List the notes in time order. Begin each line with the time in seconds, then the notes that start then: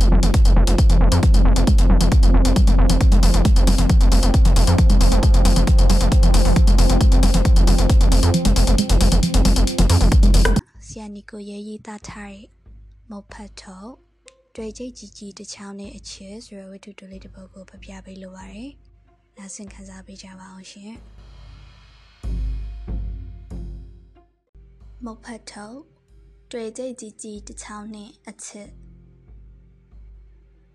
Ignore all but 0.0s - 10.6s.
Already playing: F3 C4
0.01 F1, closed hi-hat
0.12 F1 G3
0.23 F1 F3, closed hi-hat
0.34 F3, kick, closed hi-hat
0.45 F1, closed hi-hat
0.56 F1 G3
0.67 F1, closed hi-hat
0.78 kick, closed hi-hat
0.90 F1 F3, closed hi-hat
1.01 F1
1.12 F2, closed hi-hat
1.23 F3, kick, closed hi-hat
1.34 F1 G#3, closed hi-hat
1.45 F1
1.56 F1, closed hi-hat
1.67 G#3, kick, closed hi-hat
1.78 F1, closed hi-hat
1.89 F1 G3
2.01 F1 F3, closed hi-hat
2.12 F3, kick, closed hi-hat
2.23 F1, closed hi-hat
2.34 F1 C4
2.45 F1, closed hi-hat
2.56 G3, kick, closed hi-hat
2.67 F1 G#3, closed hi-hat
2.78 F1
2.90 F1 F3, closed hi-hat
3.01 F3, kick, closed hi-hat
3.12 F1 G#3, closed hi-hat
3.23 F1, open hi-hat
3.34 F1, closed hi-hat
3.45 G#3, kick, closed hi-hat
3.56 F1, closed hi-hat
3.67 F1 G3, open hi-hat
3.78 F1 F3, closed hi-hat
3.89 F3, kick, closed hi-hat
4.01 F1, closed hi-hat
4.12 F1 G3, open hi-hat
4.23 F1, closed hi-hat
4.34 kick, closed hi-hat
4.45 F1 F3, closed hi-hat
4.56 F1, open hi-hat
4.67 F2, closed hi-hat
4.78 F3, kick, closed hi-hat
4.90 F1 G#3, closed hi-hat
5.01 F1, open hi-hat
5.12 F1, closed hi-hat
5.23 G#3, kick, closed hi-hat
5.34 F1, closed hi-hat
5.45 F1 G3, open hi-hat
5.56 F1 F3, closed hi-hat
5.67 F3, kick, closed hi-hat
5.78 F1, closed hi-hat
5.90 F1 G3, open hi-hat
6.01 F1, closed hi-hat
6.12 kick, closed hi-hat
6.23 F1 F3, closed hi-hat
6.34 F1, open hi-hat
6.45 F1, open hi-hat
6.56 F3, kick, closed hi-hat
6.67 F1 G#3, closed hi-hat
6.78 F1, open hi-hat
6.89 F1, closed hi-hat
7.01 G#3, kick, closed hi-hat
7.12 F1, closed hi-hat
7.23 F1 G3, open hi-hat
7.34 F1 F3, closed hi-hat
7.45 F3, kick, closed hi-hat
7.56 F1, closed hi-hat
7.67 F1 G3, open hi-hat
7.78 F1, closed hi-hat
7.90 kick, closed hi-hat
8.01 F1 F3, closed hi-hat
8.12 F1, open hi-hat
8.23 F2, closed hi-hat
8.34 F3, closed hi-hat
8.45 F1 G#3, closed hi-hat
8.56 F1, open hi-hat
8.67 F1, closed hi-hat
8.78 G#3, closed hi-hat
8.90 F1, closed hi-hat
9.01 F1 G3, open hi-hat
9.12 F1 F3, closed hi-hat
9.23 F3, closed hi-hat
9.34 F1, closed hi-hat
9.45 F1 G3, open hi-hat
9.56 F1, closed hi-hat
9.67 closed hi-hat
9.78 F1 F3, closed hi-hat
9.89 F2, open hi-hat
10.01 F1, open hi-hat
10.12 F3 C4, kick, closed hi-hat
10.23 F1 G#3, closed hi-hat
10.34 F1, open hi-hat
10.45 F1, cross-stick, closed hi-hat
10.56 G#3, kick, closed hi-hat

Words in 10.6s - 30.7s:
ဆီယနီကိုရေးရေးသားထားတဲ့မုတ်ဖတ်ထုတ်တွေ့ကြိတ်ကြီးကြီးတစ်ချောင်းနဲ့အချစ်ဆိုရဝတ္ထုတူလေးတစ်ပုဒ်ကိုဖပြပေးလိုပါတယ်။နားဆင်ခံစားပေးကြပါအောင်ရှင်။မုတ်ဖတ်ထုတ်တွေ့ကြိတ်ကြီးကြီးတစ်ချောင်းနဲ့အချစ်